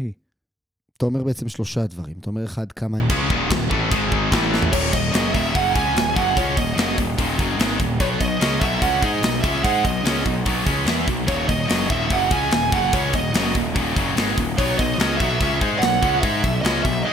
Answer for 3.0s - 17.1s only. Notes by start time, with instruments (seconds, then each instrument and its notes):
3.10 picked electric bass C#2, distorted electric guitar C#3 G#3 C#4, kick, crash
3.30 picked electric bass D#1, distorted electric guitar D#2 A#2 D#3, kick
3.50 picked electric bass D#1, distorted electric guitar D#2 A#2, kick, snare, crash
3.70 picked electric bass A1, distorted electric guitar A2 E3 A3, kick
3.90 picked electric bass G#1, distorted electric guitar G#2 D#3 G#3, kick, crash
4.12 kick
4.32 picked electric bass A1, distorted electric guitar A2 E3 A3, kick, snare, crash
4.54 snare
4.62 floor tom
4.71 picked electric bass D#1, distorted electric guitar D#2 A#2 D#3, lead electric guitar C#5, kick, crash
4.92 picked electric bass D#1, distorted electric guitar D#2 A#2, lead electric guitar D#5, kick, open hi-hat
5.12 picked electric bass F#1, distorted electric guitar F#2 C#3 F#3, snare, open hi-hat
5.33 picked electric bass D#1, distorted electric guitar D#2 A#2 D#3, lead electric guitar E5, kick, open hi-hat
5.53 picked electric bass F#1, distorted electric guitar F#2 C#3 F#3, lead electric guitar F#5, kick, open hi-hat
5.74 picked electric bass C#2, distorted electric guitar C#3 G#3 C#4, lead electric guitar G#5, kick, open hi-hat
5.95 picked electric bass D#1, distorted electric guitar D#2 A#2, snare, open hi-hat
6.15 picked electric bass F#1, distorted electric guitar F#2 C#3 F#3, lead electric guitar F#5, kick, open hi-hat
6.36 picked electric bass C#2, distorted electric guitar C#3 G#3 C#4, lead electric guitar C#5, kick, open hi-hat
6.57 picked electric bass D#1, distorted electric guitar D#2 A#2, lead electric guitar D#5, kick, open hi-hat
6.76 picked electric bass F#1, distorted electric guitar F#2 C#3 F#3, snare, open hi-hat
6.97 picked electric bass D#1, distorted electric guitar D#2 A#2, kick, open hi-hat
7.18 picked electric bass D#1, distorted electric guitar D#2 A#2 D#3, kick, open hi-hat
7.38 picked electric bass F#1, distorted electric guitar F#2 C#3 F#3, kick, open hi-hat
7.58 picked electric bass G#1, distorted electric guitar G#2 D#3 G#3, snare, open hi-hat
7.79 picked electric bass D#1, distorted electric guitar D#2 A#2, kick, open hi-hat
8.00 picked electric bass B1, distorted electric guitar B2 F#3 B3, lead electric guitar C#5, kick, open hi-hat
8.19 picked electric bass B1, distorted electric guitar B2 F#3, lead electric guitar D#5, kick, open hi-hat
8.40 picked electric bass C#2, distorted electric guitar C#3 G#3 C#4, snare, open hi-hat
8.60 picked electric bass B1, distorted electric guitar B2 F#3 B3, lead electric guitar E5, kick, open hi-hat
8.81 picked electric bass C#2, distorted electric guitar C#3 G#3 C#4, lead electric guitar F#5, kick, open hi-hat
9.01 picked electric bass G#2, distorted electric guitar G#3 D#4 G#4, lead electric guitar D#5, kick, open hi-hat
9.22 picked electric bass B1, distorted electric guitar B2 F#3, snare, open hi-hat
9.42 picked electric bass C#2, distorted electric guitar C#3 G#3 C#4, lead electric guitar E5, kick, open hi-hat
9.64 picked electric bass G#2, distorted electric guitar G#3 D#4 G#4, lead electric guitar F#5, kick, open hi-hat
9.84 picked electric bass B1, distorted electric guitar B2 F#3, lead electric guitar D#5, kick, open hi-hat
10.03 picked electric bass C#2, distorted electric guitar C#3 G#3 C#4, snare, open hi-hat
10.25 picked electric bass B1, distorted electric guitar B2 F#3, kick, open hi-hat
10.46 picked electric bass B1, distorted electric guitar B2 F#3 B3, kick, open hi-hat
10.66 picked electric bass C#2, distorted electric guitar C#3 G#3 C#4, kick, open hi-hat
10.85 picked electric bass E2, distorted electric guitar E3 B3 E4, snare, open hi-hat
11.07 picked electric bass B1, distorted electric guitar B2 F#3, kick, open hi-hat
11.27 picked electric bass D#1, distorted electric guitar D#2 A#2 D#3, lead electric guitar C#5, kick, open hi-hat
11.48 picked electric bass D#1, distorted electric guitar D#2 A#2, lead electric guitar D#5, kick, open hi-hat
11.68 picked electric bass F#1, distorted electric guitar F#2 C#3 F#3, snare, open hi-hat
11.89 picked electric bass D#1, distorted electric guitar D#2 A#2 D#3, lead electric guitar E5, kick, open hi-hat
12.10 picked electric bass F#1, distorted electric guitar F#2 C#3 F#3, lead electric guitar F#5, kick, open hi-hat
12.31 picked electric bass C#2, distorted electric guitar C#3 G#3 C#4, lead electric guitar G#5, kick, open hi-hat
12.51 picked electric bass D#1, distorted electric guitar D#2 A#2, snare, open hi-hat
12.72 picked electric bass F#1, distorted electric guitar F#2 C#3 F#3, lead electric guitar F#5, kick, open hi-hat
12.93 picked electric bass C#2, distorted electric guitar C#3 G#3 C#4, lead electric guitar C#5, kick, open hi-hat
13.13 picked electric bass D#1, distorted electric guitar D#2 A#2, lead electric guitar D#5, kick, open hi-hat
13.34 picked electric bass F#1, distorted electric guitar F#2 C#3 F#3, snare, open hi-hat
13.55 picked electric bass D#1, distorted electric guitar D#2 A#2, kick, open hi-hat
13.75 picked electric bass D#1, distorted electric guitar D#2 A#2 D#3, kick, open hi-hat
13.96 picked electric bass F#1, distorted electric guitar F#2 C#3 F#3, kick, open hi-hat
14.16 picked electric bass G#1, distorted electric guitar G#2 D#3 G#3, snare, open hi-hat
14.37 picked electric bass D#1, distorted electric guitar D#2 A#2, kick, open hi-hat
14.57 picked electric bass B1, distorted electric guitar B2 F#3 B3, lead electric guitar C#5, kick, open hi-hat
14.78 picked electric bass B1, distorted electric guitar B2 F#3, lead electric guitar D#5, kick, open hi-hat
14.98 picked electric bass C#2, distorted electric guitar C#3 G#3 C#4, snare, open hi-hat
15.17 picked electric bass B1, distorted electric guitar B2 F#3, lead electric guitar E5, kick, open hi-hat
15.21 distorted electric guitar B3
15.40 picked electric bass C#2, distorted electric guitar C#3 G#3 C#4, kick, open hi-hat
15.61 picked electric bass G#2, distorted electric guitar G#3 D#4 G#4, kick, open hi-hat
15.79 picked electric bass B1, distorted electric guitar B2 F#3, lead electric guitar F#5, open hi-hat
15.83 snare
16.02 picked electric bass C#2, distorted electric guitar C#3 G#3 C#4, kick, open hi-hat
16.20 picked electric bass G#2, distorted electric guitar G#3 D#4 G#4, lead electric guitar E5, kick, open hi-hat
16.44 picked electric bass B1, distorted electric guitar B2 F#3, kick, open hi-hat
16.61 picked electric bass C#2, distorted electric guitar C#3 G#3 C#4, lead electric guitar D#5, open hi-hat
16.66 snare
16.83 picked electric bass B1, distorted electric guitar B2 F#3, lead electric guitar E5, kick, open hi-hat
17.03 distorted electric guitar G#2 D#3 G#3, lead electric guitar D#5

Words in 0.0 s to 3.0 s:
היא. אתה אומר בעצם שלושה דברים. אתה אומר, אחד, כמה